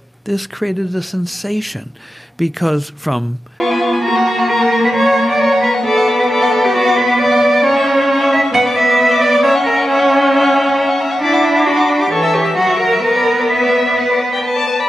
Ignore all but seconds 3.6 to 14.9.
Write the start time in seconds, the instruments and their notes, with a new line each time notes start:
Already playing: viola B3, cello F4
3.60 violin F5 C#6
3.70 violin G#5 B5
3.81 violin F5 C#6
3.92 violin G#5 B5
4.04 viola A#3, cello F#4, violin A#5 C#6
4.16 violin F#5 A#5
4.27 violin A#5 C#6
4.39 violin F#5 A#5
4.49 cello A#4, violin A#5 C#6
4.61 violin F#5 A#5
4.72 violin A#5 C#6
4.84 cello B4, violin F#5 A#5
4.94 cello C#5, violin A#5 C#6
5.06 violin F#5 A#5
5.17 violin A#5 C#6
5.29 cello D5, violin F#5 A#5
5.40 cello C#5, violin A#5 C#6
5.52 violin F#5 A#5
5.62 cello B4, violin A#5 C#6
5.74 violin F#5 A#5
5.85 viola B3, cello A4, violin D5 B5
5.97 violin F#5 D6
6.08 violin D5 B5
6.19 cello B4, violin F#5 D6
6.30 cello A4, violin D5 B5
6.42 violin F#5 D6
6.52 violin D5 B5
6.64 cello G4, violin F#5 D6
6.74 cello F#4, violin D5 B5
6.86 violin F#5 D6
6.96 cello B4, violin D5 B5
7.07 violin F#5 D6
7.19 cello D5, violin D5 B5
7.31 violin F#5 D6
7.41 violin D5 B5
7.53 violin F#5 D6
7.64 viola C#4, violin C#5 A#5, cello C#5
7.76 violin E5 C#6
7.87 violin C#5 A#5
7.99 violin E5 C#6
8.09 violin C#5 A#5
8.21 violin E5 C#6
8.32 violin C#5 A#5, cello E5
8.42 violin E5 C#6
8.54 viola B3, violin B4 B5, cello F#5
8.65 violin D5 D6
8.76 violin B4 B5, cello E5
8.88 violin D5 D6
8.99 violin B4 B5
9.11 violin D5 D6
9.21 violin B4 B5, cello D5
9.33 violin D5 D6
9.43 viola C#4, cello C#5, violin E5 A#5
9.55 violin F#5 C#6
9.65 cello A#4, violin E5 A#5
9.76 violin F#5 C#6
9.87 cello C#5, violin E5 A#5
9.99 violin F#5 C#6
10.10 violin E5 A#5
10.20 violin F#5 C#6
10.31 violin E5 A#5
10.43 violin F#5 C#6
10.54 violin E5 A#5
10.66 violin F#5 C#6
10.77 violin E5 A#5
10.89 violin F#5 C#6
11.00 violin E5 A#5
11.11 violin F#5 C#6
11.21 viola D4, cello E4, violin D5 B5
11.33 violin F#5 D6
11.44 violin D5 B5
11.55 violin F#5 D6
11.66 cello F#4, violin D5 B5
11.77 violin F#5 D6
11.89 violin D5 B5
12.00 cello G4, violin F#5 D6
12.11 viola E3, cello A4, violin C#5 C#6
12.23 violin E5 E6
12.34 cello G4, violin C#5 C#6
12.45 violin E5 E6
12.56 viola F#3, cello F#4, violin F#5 A#5
12.67 violin E5 C#6
12.79 cello A#4, violin F#5 A#5
12.91 violin E5 C#6
13.03 viola B3, cello A#4, violin B4 F#5
13.15 violin D5 B5
13.27 violin B4 F#5
13.38 violin D5 B5
13.50 cello B4, violin B4 E5
13.63 violin D5
13.75 violin B4
13.86 violin D5
13.97 violin B4 F#5
14.10 violin D5
14.21 violin B4
14.33 violin D5 G5
14.45 violin B4 A5
14.56 violin D5
14.67 violin B4
14.79 violin D5 B5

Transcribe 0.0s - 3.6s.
This created a sensation because from